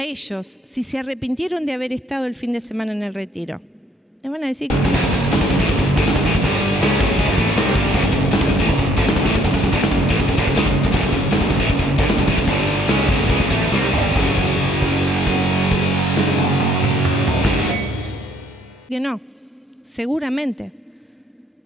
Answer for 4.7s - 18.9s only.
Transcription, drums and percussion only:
4.85 kick
4.94 kick, china, crash
5.04 kick
5.13 kick
5.32 snare, china
5.41 kick
5.50 kick
5.60 kick
5.69 kick, china
5.79 kick
5.97 kick
6.06 snare, china
6.16 kick
6.25 kick
6.35 kick
6.44 kick, china
6.82 snare, china
7.00 kick
7.19 kick, china
7.28 kick
7.38 kick
7.57 snare, china
7.75 kick
7.94 kick, crash, china
8.04 kick
8.13 kick
8.32 snare, china
8.41 kick
8.51 kick
8.60 kick
8.69 kick, china
8.79 kick
8.98 kick
9.07 snare, china
9.16 kick
9.26 kick
9.35 kick
9.45 kick, china
9.54 kick
9.64 kick
9.73 kick
9.82 snare, china
9.92 kick
10.10 kick
10.20 kick, china
10.29 kick
10.38 kick
10.48 kick
10.56 snare, china
10.66 kick
10.85 kick
10.93 kick, crash, china
11.03 kick
11.13 kick
11.32 snare, china
11.41 kick
11.50 kick
11.60 kick
11.70 kick, china
11.79 kick
11.99 kick
12.09 snare, china
12.18 kick
12.28 kick
12.38 kick
12.47 kick, china
12.88 snare, china
13.09 kick
13.30 kick, china
13.40 kick
13.51 kick
13.74 snare
13.94 floor tom
14.16 kick, crash
14.38 kick, crash
14.61 crash
14.82 kick, crash
15.04 crash
15.27 kick, crash
15.49 crash
15.71 kick, crash
15.94 crash
16.17 snare
16.38 high tom
16.60 high tom
16.83 mid tom
17.05 mid tom
17.27 floor tom
17.45 kick, snare, crash

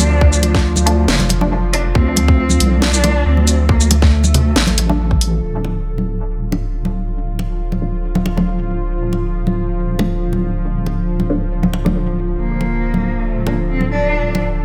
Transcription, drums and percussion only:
0.21 kick
0.33 shaker
0.43 closed hi-hat, muted conga
0.55 kick, snare
0.76 high conga, shaker
0.87 closed hi-hat
1.08 snare
1.19 closed hi-hat, high conga
1.29 closed hi-hat, muted conga
1.41 high conga
1.73 open hi-hat
1.95 kick
2.16 closed hi-hat, muted conga
2.28 kick
2.49 high conga, shaker
2.60 closed hi-hat
2.82 snare
2.94 shaker
3.04 closed hi-hat, muted conga
3.37 high conga
3.47 open hi-hat, shaker
3.69 kick
3.81 shaker
3.91 closed hi-hat, muted conga
4.02 kick, snare
4.24 high conga, shaker
4.34 closed hi-hat, low conga
4.56 snare
4.67 closed hi-hat, high conga
4.78 closed hi-hat, muted conga
4.89 high conga
5.11 kick
5.21 open hi-hat
5.64 muted conga
5.98 high conga
6.52 muted conga
6.85 high conga
7.39 muted conga
7.72 high conga
8.15 high conga
8.26 muted conga
8.38 high conga
9.13 muted conga
9.47 high conga
9.99 muted conga
10.33 high conga
10.86 muted conga
11.20 high conga
11.63 high conga
11.73 muted conga
11.86 high conga
12.61 muted conga
12.94 high conga
13.47 muted conga
13.81 high conga
14.35 muted conga

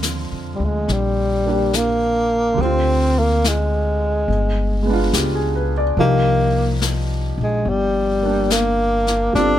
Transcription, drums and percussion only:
0.03 snare, hi-hat pedal
0.89 brush sweep, snare
1.73 snare, hi-hat pedal
2.59 brush sweep
3.44 snare, hi-hat pedal
4.30 brush sweep
5.13 snare, hi-hat pedal
5.98 brush sweep
6.82 snare, hi-hat pedal
7.66 brush sweep
8.50 snare, hi-hat pedal
9.07 snare
9.35 brush sweep, snare

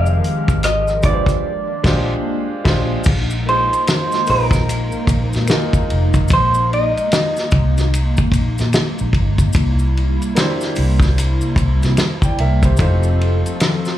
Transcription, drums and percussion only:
0.06 maracas
0.24 closed hi-hat
0.48 kick, maracas
0.63 finger snap, cross-stick, closed hi-hat, maracas
0.88 cross-stick, maracas
1.02 kick, closed hi-hat, maracas
1.26 kick, cross-stick, closed hi-hat, maracas
1.84 kick, snare, crash
2.65 kick, snare, crash
3.04 kick, crash, maracas
3.30 maracas
3.48 ride
3.73 ride, maracas
3.87 finger snap, snare, ride, maracas
4.12 snare, maracas
4.27 open hi-hat, ride, maracas
4.51 kick, snare, ride, maracas
4.69 hi-hat pedal, ride, maracas
4.92 maracas
5.07 kick, ride, maracas
5.33 snare, ride, maracas
5.48 finger snap, snare, ride, maracas
5.73 kick, maracas
5.90 ride
6.14 kick, ride, maracas
6.28 kick, ride, maracas
6.54 maracas
6.73 ride
6.97 ride, maracas
7.12 finger snap, snare, ride, maracas
7.37 snare, maracas
7.51 kick, ride, maracas
7.78 snare, ride, maracas
7.94 ride, maracas
8.17 kick, maracas
8.32 kick, ride, maracas
8.58 snare, ride, maracas
8.73 finger snap, snare, ride, maracas
8.99 maracas
9.13 kick, ride
9.38 kick, ride, maracas
9.53 kick, ride, maracas
9.79 maracas
9.97 ride
10.22 ride, maracas
10.36 finger snap, snare, ride, maracas
10.61 snare, maracas
10.76 open hi-hat, ride, maracas
11.00 kick, snare, ride, maracas
11.18 hi-hat pedal, ride, maracas
11.41 maracas
11.56 kick, ride, maracas
11.83 snare, ride, maracas
11.97 finger snap, snare, ride, maracas
12.22 kick, maracas
12.38 ride
12.63 kick, ride, maracas
12.77 kick, ride, maracas
13.03 maracas
13.21 ride
13.46 ride, maracas
13.60 finger snap, snare, ride, maracas
13.85 snare, maracas

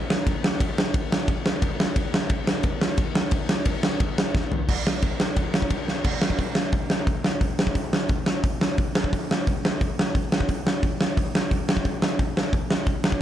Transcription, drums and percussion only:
0.10 snare
0.27 kick, ride
0.44 snare
0.60 kick, ride
0.78 snare
0.94 kick, ride
1.12 snare
1.28 kick, ride
1.46 snare
1.62 kick, ride
1.80 snare
1.96 kick, ride
2.14 snare
2.30 kick, ride
2.47 snare
2.63 kick, ride
2.81 snare
2.97 kick, ride
3.15 snare
3.31 kick, ride
3.49 snare
3.65 kick, ride
3.83 snare
4.00 kick, ride
4.18 snare
4.35 kick, snare
4.52 floor tom
4.69 kick, crash
4.87 snare
5.02 kick, ride
5.20 snare
5.36 kick, ride
5.54 snare
5.62 kick
5.70 kick, ride
5.88 snare
6.04 kick, crash
6.22 snare
6.30 kick
6.38 kick, open hi-hat
6.55 snare
6.72 kick, open hi-hat
6.90 snare
7.07 kick, open hi-hat
7.24 snare
7.41 kick, open hi-hat
7.59 snare
7.67 kick
7.75 kick, open hi-hat
7.93 snare
8.09 kick, open hi-hat
8.26 snare
8.43 kick, open hi-hat
8.61 snare
8.78 kick, open hi-hat
8.95 snare
9.04 kick
9.13 kick, open hi-hat
9.31 snare
9.47 kick, open hi-hat
9.65 snare
9.81 kick, open hi-hat
9.99 snare
10.15 kick, open hi-hat
10.32 snare
10.41 kick
10.49 kick, open hi-hat
10.67 snare
10.83 kick, open hi-hat
11.01 snare
11.17 kick, open hi-hat
11.35 snare
11.51 kick, open hi-hat
11.69 snare
11.77 kick
11.85 kick, open hi-hat
12.02 snare
12.19 kick, open hi-hat
12.37 snare
12.53 kick, open hi-hat
12.70 snare
12.86 kick, open hi-hat
13.04 snare
13.12 kick

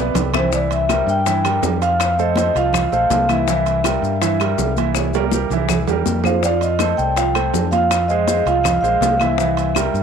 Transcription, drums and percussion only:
0.15 low bongo, low conga, high timbale, low timbale, maracas
0.34 low bongo, low conga, high timbale, claves, maracas
0.52 high bongo, high conga, maracas
0.71 high bongo, high conga, high timbale, maracas
0.89 high bongo, high conga, high timbale, low timbale, claves, maracas
1.07 high conga, maracas
1.26 high bongo, high conga, high timbale, maracas
1.44 high bongo, high conga, high timbale, claves, maracas
1.63 high bongo, low bongo, high conga, low timbale, maracas
1.82 high bongo, high timbale, maracas
2.00 high bongo, high conga, high timbale, claves, maracas
2.18 high bongo, high conga, maracas
2.36 high bongo, high conga, high timbale, low timbale, maracas
2.55 high conga, high timbale, maracas
2.73 high bongo, high conga, low conga, high timbale, claves, maracas
2.93 high bongo, maracas
3.10 high bongo, low bongo, high conga, high timbale, low timbale, maracas
3.29 high bongo, high conga, high timbale, claves, maracas
3.48 high bongo, maracas
3.66 high bongo, high conga, high timbale, maracas
3.84 high bongo, high conga, high timbale, low timbale, claves, maracas
4.04 high conga, maracas
4.22 high bongo, high conga, high timbale, maracas
4.40 high bongo, high conga, high timbale, claves, maracas
4.58 high bongo, low bongo, high conga, low timbale, maracas
4.77 high bongo, high conga, high timbale, maracas
4.95 high bongo, high conga, high timbale, claves, maracas
5.13 high bongo, high conga, high timbale, maracas
5.31 high bongo, high conga, maracas
5.51 high conga, low timbale, maracas
5.69 high bongo, high conga, low conga, low timbale, claves, maracas
5.87 high bongo, high conga, low timbale, maracas
6.06 high bongo, low bongo, high conga, maracas
6.24 high bongo, high conga, low timbale, claves, maracas
6.43 high bongo, maracas
6.61 high bongo, high conga, high timbale, maracas
6.79 high bongo, high conga, high timbale, low timbale, claves, maracas
6.97 high conga, maracas
7.16 high bongo, high conga, high timbale, maracas
7.35 high bongo, high conga, high timbale, claves, maracas
7.53 high bongo, low bongo, high conga, low timbale, maracas
7.72 high bongo, high conga, high timbale, maracas
7.90 high bongo, high conga, high timbale, claves, maracas
8.09 high bongo, high conga, maracas
8.27 high bongo, high conga, high timbale, low timbale, maracas
8.47 high conga, high timbale, maracas
8.64 high bongo, high conga, low conga, high timbale, claves, maracas
8.84 high bongo, high conga, maracas
9.02 high bongo, low bongo, high conga, high timbale, low timbale, maracas
9.20 high bongo, high conga, high timbale, claves, maracas
9.38 high bongo, maracas
9.57 high bongo, high conga, high timbale, maracas
9.75 high bongo, high conga, high timbale, low timbale, claves, maracas
9.94 high conga, maracas

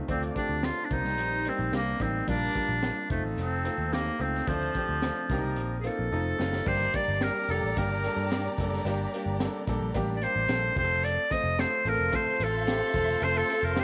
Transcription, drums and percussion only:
0.09 kick, closed hi-hat
0.22 closed hi-hat
0.36 kick, closed hi-hat
0.63 snare, closed hi-hat
0.90 kick, closed hi-hat
1.05 snare
1.18 closed hi-hat
1.45 closed hi-hat
1.73 snare, closed hi-hat
2.00 kick, closed hi-hat
2.28 kick, closed hi-hat
2.55 kick, closed hi-hat
2.83 snare, closed hi-hat
3.10 kick, closed hi-hat
3.38 closed hi-hat
3.65 closed hi-hat
3.93 snare, closed hi-hat
4.21 closed hi-hat
4.35 snare
4.47 kick, closed hi-hat
4.62 closed hi-hat
4.75 kick, closed hi-hat
5.02 snare, closed hi-hat
5.30 kick, snare, closed hi-hat
5.56 closed hi-hat
5.84 closed hi-hat
6.40 snare
6.53 snare
6.66 kick, crash
6.94 kick, closed hi-hat
7.21 snare, closed hi-hat
7.49 closed hi-hat
7.76 kick, closed hi-hat
8.04 closed hi-hat
8.31 snare, closed hi-hat
8.58 kick, closed hi-hat
8.74 snare
8.86 closed hi-hat
9.14 closed hi-hat
9.40 snare, closed hi-hat
9.68 kick, closed hi-hat
9.94 kick, closed hi-hat
10.22 closed hi-hat
10.49 snare, closed hi-hat
10.76 kick, crash
11.04 closed hi-hat
11.31 kick, closed hi-hat
11.59 snare, closed hi-hat
11.86 closed hi-hat
12.12 kick, closed hi-hat
12.40 closed hi-hat
12.67 snare, closed hi-hat
12.94 kick, open hi-hat
13.22 closed hi-hat
13.50 closed hi-hat
13.76 snare, closed hi-hat

